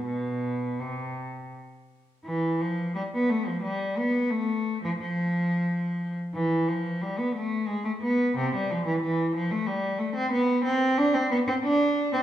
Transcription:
0.06 B2
0.80 C3
2.25 E3
2.61 F3
2.95 G3
3.14 B3
3.30 A3
3.47 F3
3.63 G3
3.98 B3
4.31 A3
4.83 F3
4.99 F3
6.34 E3
6.68 F3
7.02 G3
7.19 B3
7.35 A3
7.67 G#3
7.85 A3
8.02 B3
8.37 C3
8.55 G3
8.71 F3
8.86 E3
9.02 E3
9.35 F3
9.51 A3
9.67 G3
9.99 A3
10.16 C4
10.32 B3
10.64 C4
10.98 D4
11.15 C4
11.31 B3
11.48 C4
11.64 D4
12.13 C4

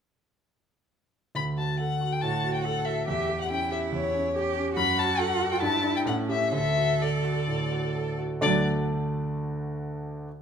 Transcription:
1.35 D2 B5
1.57 F#4 A5
1.79 A4 F#5
2.01 F#4
2.12 G5
2.21 A2 F#4 A5
2.44 F#4
2.54 G5
2.64 A4 F#5
2.85 F#4 E5
3.07 E2 G4 E5
3.29 G4
3.40 F#5
3.50 C#4 E4 G5
3.71 G4 E5
3.92 E2 C#5
4.14 C#4
4.35 G4
4.56 C#4
4.76 F#2 F#4 B5
4.98 F#4 A5
5.19 A4 F#5
5.40 F#4
5.52 G5
5.60 G2 E4 A5
5.83 D4 E4
5.96 G5
6.05 A2 C#4 F#5
6.28 C#4 G4 E5
6.52 D2 A4 E5
6.77 F#4
7.01 A4 D5
7.24 F#4
7.48 A2
7.72 F#4
7.95 A4
8.19 F#4
8.41 D2 D3 F#3 A3 D4 F#4 D5

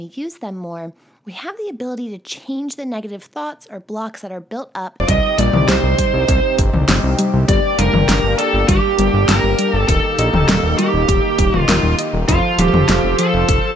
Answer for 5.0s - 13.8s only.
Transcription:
5.08 C2 C3 G3 C4 D#4 G4 D#5, kick, closed hi-hat
5.38 A#1 G3 D5, closed hi-hat
5.53 C2, mid tom
5.68 C2 G4 C5, snare, closed hi-hat
5.83 C2
5.98 G3, kick, closed hi-hat
6.14 C2
6.28 C2 C5, kick, closed hi-hat
6.58 G1 D#5, kick, closed hi-hat
6.74 C2, mid tom
6.88 G1 G3, snare, closed hi-hat
7.04 C2
7.19 G3, closed hi-hat
7.34 C2
7.48 G1 A#3 D4 G4 D5, kick, closed hi-hat
7.78 F1 G3 A#4, closed hi-hat
7.94 G1, mid tom
8.09 G1 A#4, snare, closed hi-hat
8.24 G1
8.38 A4 D5, closed hi-hat
8.54 G1
8.68 G1 G3 G4, kick, closed hi-hat
8.99 G1 G3, closed hi-hat
9.14 G1
9.28 G1 G4 A#4, snare, closed hi-hat
9.44 G1
9.59 G3, closed hi-hat
9.72 G1 A4
9.88 D#1 D#3 A#3 D#4 A4 A#4, kick, closed hi-hat
10.18 A#1 D#5, closed hi-hat
10.33 D#1, mid tom
10.48 D#1 G3, snare, closed hi-hat
10.63 D#1
10.78 G3 G4, closed hi-hat
10.94 D#1
11.08 D#1 G4, kick, closed hi-hat
11.38 D#1 G3, kick, closed hi-hat
11.53 D#1, mid tom
11.58 F4
11.68 D#1 A#4, snare, closed hi-hat
11.83 D#1
11.99 D#5, closed hi-hat
12.13 D#1
12.28 F1 F3 F4 A4 C5, kick, closed hi-hat
12.58 D#1 F3 G4, closed hi-hat
12.74 F1, mid tom
12.89 F1 F4, snare, closed hi-hat
13.04 F1
13.19 F3 A4, closed hi-hat
13.34 F1
13.49 F1 A4, kick, closed hi-hat

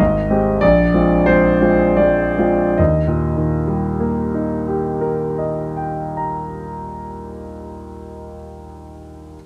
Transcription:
0.00 G#1 D#5
0.30 G#3 C4 G4
0.61 A#1 D5
0.94 G#3 C4 F4
1.26 G#3 C4 F4 C5
1.61 G#3 C4 F4
1.97 G#3 C4 F4 D5
2.38 G#3 C4 F4
2.78 D#2 D#5
3.07 A#2
3.36 D#3
3.67 G3
4.00 A#3
4.34 D#4
4.68 G4
5.01 A#4
5.38 D#5
5.77 G5
6.17 A#5

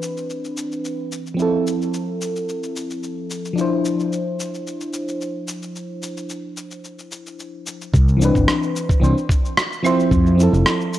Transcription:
Already playing: E3 C4 D4 B4
0.02 cabasa
0.17 cabasa
0.30 cabasa
0.44 cabasa
0.57 cabasa
0.72 cabasa
0.85 cabasa
1.12 cabasa
1.26 cabasa
1.34 F3 C4
1.39 E4 A4, cabasa
1.66 cabasa
1.81 cabasa
1.93 cabasa
2.21 cabasa
2.36 cabasa
2.49 cabasa
2.63 cabasa
2.76 cabasa
2.91 cabasa
3.03 cabasa
3.31 cabasa
3.45 cabasa
3.53 F3 D4
3.58 E4 C5, cabasa
3.85 cabasa
4.00 cabasa
4.12 cabasa
4.40 cabasa
4.54 cabasa
4.67 cabasa
4.81 cabasa
4.93 cabasa
5.08 cabasa
5.21 cabasa
5.48 cabasa
5.63 cabasa
5.76 cabasa
6.03 cabasa
6.17 cabasa
6.30 cabasa
6.57 cabasa
6.71 cabasa
6.84 cabasa
6.99 cabasa
7.12 cabasa
7.26 cabasa
7.39 cabasa
7.66 cabasa
7.81 cabasa
7.93 C2, kick, cabasa
8.08 cabasa
8.17 E3 C4
8.21 D4 B4, cabasa
8.35 G1, kick, cabasa
8.48 cross-stick, cabasa
8.63 cabasa
8.76 cabasa
8.90 kick, cabasa
9.00 C2 E3 C4 D4 C5, cabasa
9.18 cabasa
9.30 kick, cabasa
9.46 cabasa
9.58 cross-stick, cabasa
9.73 cabasa
9.83 F3 C4 E4 C5, cabasa, claves
10.00 cabasa
10.11 F2, kick, cabasa
10.26 cabasa
10.35 F3 C4
10.40 E4 A4, cabasa
10.53 F1, cabasa
10.66 cross-stick, cabasa
10.81 cabasa
10.93 cabasa

